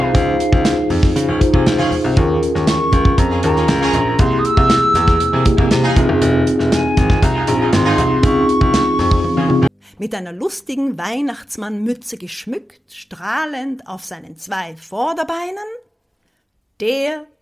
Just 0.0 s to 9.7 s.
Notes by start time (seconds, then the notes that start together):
Already playing: D#4 F4 G#4 C5 F5
0.13 C#2 D#4 F4 G#4 C5, kick, closed hi-hat, muted conga, low conga
0.39 closed hi-hat, muted conga
0.52 C#2, kick
0.65 snare, closed hi-hat, high conga
0.90 F2, open hi-hat, muted conga, high conga, low conga
1.03 kick, snare
1.16 C#3, closed hi-hat, muted conga
1.28 C#2 C#4 F4 G#4
1.40 D#4 F4 G#4 C5, kick, closed hi-hat, muted conga
1.53 C3 C#4 F4 G#4, kick
1.66 C#2, snare, closed hi-hat, high conga
1.78 C#2 C#4 F4 G#4
1.91 open hi-hat, high conga, low conga
2.04 C2
2.16 D#2 C#4 F4 G#4 A#4, kick, closed hi-hat, muted conga, low conga
2.43 closed hi-hat
2.55 D#2, snare
2.67 C#6, snare, closed hi-hat, high conga
2.92 C#2, kick, closed hi-hat, muted conga, high conga, low conga
3.05 kick
3.18 F2 A#5, kick, closed hi-hat, muted conga
3.31 C#4 F4 G#4
3.43 D#2 C#4 F4 G#4 A#4 A#5, closed hi-hat
3.56 C#4 F4 G#4, snare
3.68 C#2, snare, closed hi-hat, muted conga, high conga
3.81 C#4 F4 G#4
3.93 A#1, closed hi-hat, high conga, low conga
4.18 C2 A#3 E4 G4 G#4 C6, kick, closed hi-hat, muted conga, low conga
4.39 D#6
4.45 E6, closed hi-hat
4.57 C2, kick
4.69 snare, closed hi-hat, muted conga, high conga
4.94 E2, snare, closed hi-hat, muted conga, high conga, low conga
5.08 kick, snare
5.20 C3, closed hi-hat, muted conga
5.33 C3 A#3 E4 G#4
5.45 A#3 E4 G4 G#4, kick, closed hi-hat, muted conga
5.57 C2 A#3 E4 G#4, kick
5.71 C3, snare, closed hi-hat, muted conga, high conga
5.83 D#4 F4 G#4
5.95 F1 C4 D#4 F4 G#4, kick, closed hi-hat, high conga, low conga
6.09 F#1
6.21 F1, closed hi-hat, muted conga, low conga
6.47 closed hi-hat, muted conga
6.59 F1, snare
6.72 G#5, snare, closed hi-hat, muted conga, high conga
6.97 G#1, kick, snare, closed hi-hat, high conga, low conga
7.10 kick, snare
7.22 C2 A#5, kick, closed hi-hat, muted conga
7.35 D#4 F4 G#4
7.47 A#1 C4 D#4 F4 G#4, closed hi-hat, muted conga
7.60 D#4 F4 G#4
7.73 G#1 C6, snare, closed hi-hat, muted conga, high conga
7.85 D#4 F4 G#4
7.98 C2, closed hi-hat, muted conga, high conga, low conga
8.22 C#2 C4 D#4 F4 G#4 C#6, kick, closed hi-hat, low conga
8.49 closed hi-hat
8.61 C#2, kick
8.74 snare, closed hi-hat, muted conga, high conga
8.99 F2, snare, open hi-hat, muted conga, high conga, low conga
9.11 kick
9.24 C#3, high tom
9.37 C#3 C#4 F4 G#4, high tom
9.48 C4 D#4 F4 G#4, mid tom
9.62 C#2 C#4 F4 G#4, mid tom